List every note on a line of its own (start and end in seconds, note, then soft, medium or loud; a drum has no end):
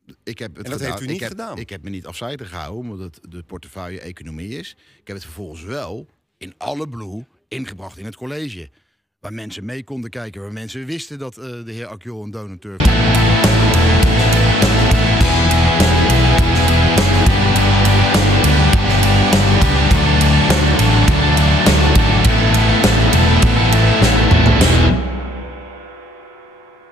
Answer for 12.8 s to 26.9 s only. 12.84 13.31 A1 medium
12.84 13.12 A3 medium
12.84 13.02 B3 loud
12.84 13.01 E4 loud
12.84 15.18 A4 medium
12.84 12.98 A4 loud
12.84 17.22 E5 medium
12.84 19.87 B5 medium
12.84 kick loud
12.84 ride medium
12.99 13.14 B3 medium
12.99 13.15 E4 medium
12.99 13.16 A4 medium
13.14 13.41 A3 medium
13.14 13.31 B3 medium
13.14 13.29 E4 medium
13.14 13.27 A4 medium
13.14 ride medium
13.28 13.43 B3 medium
13.28 13.44 E4 medium
13.28 13.45 A4 medium
13.42 13.67 A1 medium
13.42 13.71 A3 medium
13.42 13.74 B3 medium
13.42 13.74 E4 medium
13.42 13.75 A4 medium
13.42 snare loud
13.42 ride loud
13.73 13.96 E1 loud
13.73 14.31 A3 medium
13.73 14.20 B3 medium
13.73 14.17 E4 medium
13.73 14.16 A4 medium
13.73 ride medium
13.88 14.19 B3 medium
13.88 14.17 E4 medium
13.88 14.15 A4 medium
14.03 14.49 A1 medium
14.03 kick loud
14.03 ride loud
14.17 14.33 B3 medium
14.17 14.33 E4 medium
14.17 14.34 A4 medium
14.17 snare soft
14.32 14.60 A3 medium
14.32 14.50 B3 medium
14.32 14.47 E4 medium
14.32 14.46 A4 medium
14.32 ride medium
14.47 14.62 B3 medium
14.47 14.62 E4 medium
14.47 14.63 A4 medium
14.61 14.84 A1 medium
14.61 14.90 A3 medium
14.61 14.92 B3 loud
14.61 14.92 E4 medium
14.61 14.93 A4 loud
14.61 snare loud
14.61 ride loud
14.77 snare soft
14.91 15.14 A1 medium
14.91 15.18 A3 medium
14.91 15.08 B3 medium
14.91 15.06 E4 medium
14.91 15.04 A4 medium
14.91 kick medium
14.91 ride medium
15.05 15.20 B3 medium
15.05 15.19 E4 medium
15.05 15.18 A4 medium
15.20 15.67 E1 loud
15.20 15.47 E3 loud
15.20 15.37 B3 loud
15.20 15.34 E4 loud
15.20 17.24 G#4 medium
15.20 15.33 G#4 medium
15.20 kick loud
15.20 crash medium
15.34 15.49 B3 medium
15.34 15.49 E4 medium
15.34 15.51 G#4 medium
15.48 15.77 E3 medium
15.48 15.66 B3 medium
15.48 15.64 E4 medium
15.48 15.62 G#4 medium
15.48 ride medium
15.63 15.79 B3 medium
15.63 15.79 E4 medium
15.63 15.81 G#4 medium
15.79 16.02 E1 medium
15.79 16.06 E3 medium
15.79 16.08 B3 medium
15.79 16.08 E4 medium
15.79 16.09 G#4 medium
15.79 snare loud
15.79 ride loud
16.08 16.32 B1 medium
16.08 16.65 E3 medium
16.08 16.54 B3 medium
16.08 16.53 E4 medium
16.08 16.51 G#4 medium
16.08 ride medium
16.23 16.54 B3 medium
16.23 16.53 E4 medium
16.23 16.51 G#4 medium
16.38 16.84 E1 loud
16.38 kick loud
16.38 ride medium
16.52 16.67 B3 medium
16.52 16.68 E4 medium
16.52 16.69 G#4 medium
16.52 snare soft
16.67 16.95 E3 medium
16.67 16.84 B3 medium
16.67 16.82 E4 medium
16.67 16.80 G#4 medium
16.67 ride medium
16.82 16.96 B3 medium
16.82 16.97 E4 medium
16.82 16.98 G#4 medium
16.96 17.19 F#1 medium
16.96 17.24 E3 medium
16.96 17.25 B3 loud
16.96 17.25 E4 loud
16.96 17.26 G#4 loud
16.96 snare loud
16.96 ride loud
17.13 snare soft
17.25 17.49 G1 medium
17.25 17.54 G3 medium
17.25 17.43 B3 loud
17.25 17.42 D4 medium
17.25 19.88 G4 medium
17.25 22.21 D5 medium
17.25 kick loud
17.25 ride medium
17.29 17.40 G4 medium
17.41 17.55 B3 medium
17.41 17.57 D4 medium
17.41 17.57 G4 medium
17.55 18.01 G1 medium
17.55 17.84 G3 medium
17.55 17.72 B3 medium
17.55 17.71 D4 medium
17.55 17.69 G4 loud
17.55 ride loud
17.70 17.86 B3 medium
17.70 17.87 D4 medium
17.70 17.87 G4 medium
17.85 18.13 G3 medium
17.85 18.02 B3 medium
17.85 18.01 D4 medium
17.85 17.99 G4 medium
17.85 ride medium
18.00 18.14 B3 medium
18.00 18.16 D4 medium
18.00 18.16 G4 medium
18.14 18.37 G1 medium
18.14 18.42 G3 medium
18.14 18.43 B3 medium
18.14 18.45 D4 loud
18.14 18.45 G4 medium
18.14 snare loud
18.14 ride loud
18.43 18.67 D2 medium
18.43 19.01 G3 medium
18.43 18.89 B3 medium
18.43 18.88 D4 medium
18.43 18.86 G4 medium
18.43 ride medium
18.58 18.89 B3 medium
18.58 18.88 D4 medium
18.58 18.86 G4 medium
18.73 19.19 G1 loud
18.73 kick loud
18.73 ride loud
18.87 19.02 B3 medium
18.87 19.03 D4 medium
18.87 19.04 G4 medium
18.87 snare soft
19.02 19.30 G3 medium
19.02 19.19 B3 medium
19.02 19.17 D4 medium
19.02 19.15 G4 medium
19.02 ride medium
19.16 19.31 B3 medium
19.16 19.32 D4 medium
19.16 19.33 G4 medium
19.31 19.55 G1 medium
19.31 19.59 G3 medium
19.31 19.60 B3 medium
19.31 19.61 D4 medium
19.31 19.62 G4 medium
19.31 snare loud
19.31 ride loud
19.60 19.84 C#2 medium
19.60 19.88 G3 medium
19.60 19.78 B3 medium
19.60 19.77 D4 medium
19.60 19.74 G4 medium
19.60 kick medium
19.60 ride medium
19.76 19.90 B3 medium
19.76 19.90 D4 medium
19.76 19.89 G4 medium
19.90 20.37 D2 medium
19.90 20.35 D3 medium
19.90 20.18 F#3 loud
19.90 20.07 A3 medium
19.90 20.05 D4 loud
19.90 22.23 F#4 medium
19.90 20.04 A4 loud
19.90 22.23 A5 medium
19.90 kick loud
19.90 ride loud
20.05 20.20 A3 medium
20.05 20.20 D4 medium
20.05 20.22 A4 medium
20.19 20.48 F#3 medium
20.19 20.37 A3 medium
20.19 20.35 D4 medium
20.19 20.34 A4 medium
20.19 ride medium
20.34 20.49 A3 medium
20.34 20.49 D4 medium
20.34 20.51 A4 medium
20.48 20.72 D2 medium
20.48 21.08 D3 medium
20.48 20.77 F#3 medium
20.48 20.78 A3 medium
20.48 20.79 D4 loud
20.48 20.81 A4 loud
20.48 snare loud
20.48 ride medium
20.78 21.02 A1 medium
20.78 21.36 F#3 medium
20.78 21.24 A3 medium
20.78 21.23 D4 medium
20.78 21.21 A4 medium
20.78 ride medium
20.92 21.23 A3 medium
20.92 21.22 D4 medium
20.92 21.20 A4 medium
21.08 21.54 D2 loud
21.08 kick loud
21.08 ride loud
21.22 21.37 A3 medium
21.22 21.38 D4 medium
21.22 21.39 A4 medium
21.37 21.66 F#3 medium
21.37 21.53 A3 medium
21.37 21.51 D4 medium
21.37 21.50 A4 medium
21.37 ride medium
21.51 21.66 A3 medium
21.51 21.67 D4 medium
21.51 21.68 A4 medium
21.66 21.90 D2 medium
21.66 22.23 D3 loud
21.66 21.94 F#3 medium
21.66 21.95 A3 loud
21.66 21.96 D4 loud
21.66 21.97 A4 loud
21.66 snare loud
21.66 ride loud
21.95 22.19 G#1 medium
21.95 22.23 F#3 medium
21.95 22.12 A3 medium
21.95 22.10 D4 medium
21.95 22.08 A4 medium
21.95 kick medium
21.95 ride medium
22.10 22.23 A3 medium
22.10 22.24 D4 medium
22.10 22.23 A4 medium
22.24 22.72 A1 medium
22.24 22.52 A3 loud
22.24 22.40 B3 loud
22.24 22.39 E4 loud
22.24 24.58 A4 medium
22.24 22.37 A4 loud
22.24 24.58 E5 medium
22.24 24.59 B5 medium
22.24 kick loud
22.24 ride loud
22.38 22.53 B3 medium
22.38 22.54 E4 medium
22.38 22.56 A4 medium
22.53 22.81 A3 medium
22.53 22.70 B3 medium
22.53 22.68 E4 medium
22.53 22.66 A4 medium
22.53 ride medium
22.67 22.82 B3 medium
22.67 22.83 E4 medium
22.67 22.84 A4 medium
22.82 23.07 A1 medium
22.82 23.11 A3 medium
22.82 23.12 B3 loud
22.82 23.13 E4 medium
22.82 23.14 A4 loud
22.82 snare loud
22.82 ride medium
23.12 23.36 E1 medium
23.12 23.70 A3 medium
23.12 23.58 B3 medium
23.12 23.57 E4 medium
23.12 23.55 A4 medium
23.12 ride medium
23.27 23.58 B3 medium
23.27 23.57 E4 medium
23.27 23.56 A4 medium
23.42 23.89 A1 loud
23.42 kick loud
23.42 ride loud
23.56 23.71 B3 medium
23.56 23.72 E4 medium
23.56 23.73 A4 medium
23.72 23.99 A3 medium
23.72 23.88 B3 medium
23.72 23.86 E4 medium
23.72 23.85 A4 medium
23.72 ride medium
23.86 24.00 B3 medium
23.86 24.01 E4 medium
23.86 24.02 A4 medium
24.00 24.25 A1 medium
24.00 24.29 A3 medium
24.00 24.30 B3 loud
24.00 24.32 E4 medium
24.00 24.32 A4 loud
24.00 snare medium
24.30 24.54 A1 medium
24.30 24.59 A3 medium
24.30 24.47 B3 medium
24.30 24.46 E4 medium
24.30 24.44 A4 medium
24.30 mid tom medium
24.45 24.60 B3 medium
24.45 24.60 E4 medium
24.45 24.58 A4 medium
24.45 floor tom medium
24.60 24.88 E1 medium
24.60 24.84 E2 medium
24.60 24.85 B2 loud
24.60 24.85 E3 loud
24.60 24.88 B3 medium
24.60 24.88 G#4 medium
24.60 24.88 E5 medium
24.60 snare loud
24.60 crash medium